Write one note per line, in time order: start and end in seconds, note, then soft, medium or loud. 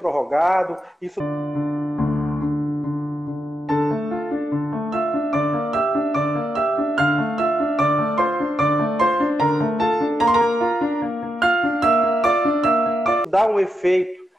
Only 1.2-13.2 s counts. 1.20 1.53 D3 soft
1.20 3.64 D4 soft
1.20 3.65 F4 soft
1.20 2.40 D5 soft
1.55 1.97 D3 soft
1.98 2.40 D2 soft
1.98 2.40 D3 soft
2.41 2.82 D3 soft
2.84 3.25 D3 soft
3.27 3.68 D3 soft
3.69 3.89 D3 medium
3.69 4.89 A4 medium
3.69 4.88 A5 medium
3.91 4.12 A3 soft
4.11 4.32 F4 soft
4.31 4.52 D4 soft
4.52 4.71 D3 soft
4.73 4.94 A3 soft
4.92 5.14 F4 soft
4.92 5.31 E5 soft
4.92 5.29 E6 medium
5.14 5.34 D4 soft
5.33 5.53 D3 medium
5.33 5.72 D5 medium
5.33 5.74 D6 medium
5.53 5.75 A#3 soft
5.73 5.95 G4 soft
5.73 6.12 E5 medium
5.73 6.14 E6 medium
5.95 6.16 D4 soft
6.14 6.35 D3 soft
6.14 6.53 D5 medium
6.14 6.39 D6 medium
6.35 6.57 A#3 soft
6.55 6.77 G4 soft
6.55 6.94 E5 medium
6.55 6.96 E6 medium
6.78 6.97 D4 soft
6.98 7.17 D3 medium
6.98 7.36 F5 medium
6.98 7.34 F6 medium
7.18 7.39 A3 soft
7.38 7.60 F4 soft
7.38 7.76 E5 medium
7.38 7.74 E6 medium
7.60 7.80 D4 soft
7.79 7.98 D3 soft
7.79 8.17 D5 medium
7.79 8.19 D6 medium
7.99 8.20 A3 soft
8.18 8.40 F4 medium
8.18 8.57 C5 medium
8.18 8.59 C6 medium
8.40 8.61 D4 soft
8.59 8.79 D3 medium
8.59 8.97 D5 medium
8.59 8.83 D6 medium
8.79 9.01 A3 soft
8.99 9.21 F4 medium
8.99 9.38 C5 medium
8.99 9.24 C6 medium
9.20 9.41 D4 medium
9.40 9.60 D3 medium
9.40 9.78 A#4 medium
9.40 9.64 A#5 medium
9.60 9.82 A3 soft
9.80 10.02 F4 medium
9.80 10.18 A4 medium
9.80 10.04 A5 medium
10.00 10.21 D4 medium
10.20 10.39 A#3 medium
10.20 10.27 A#5 medium
10.27 10.34 C6 medium
10.34 11.38 A#4 medium
10.34 10.99 A#5 medium
10.41 10.62 A#3 medium
10.61 10.82 F4 medium
10.81 11.02 D4 medium
11.02 11.21 A#3 medium
11.23 11.43 A#3 soft
11.42 11.63 F4 medium
11.42 11.80 F5 medium
11.42 11.66 F6 loud
11.63 11.84 D4 medium
11.82 12.02 A#3 medium
11.82 12.21 E5 medium
11.82 12.07 E6 loud
12.03 12.25 A#3 medium
12.24 12.45 F4 medium
12.24 12.62 D5 medium
12.24 12.48 D6 medium
12.45 12.66 D4 medium
12.64 12.84 A#3 medium
12.64 13.03 E5 medium
12.64 13.01 E6 loud
12.86 13.07 A#3 medium
13.06 13.24 F4 medium
13.06 13.24 D5 medium
13.06 13.24 D6 medium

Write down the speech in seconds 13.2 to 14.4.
dá um efeito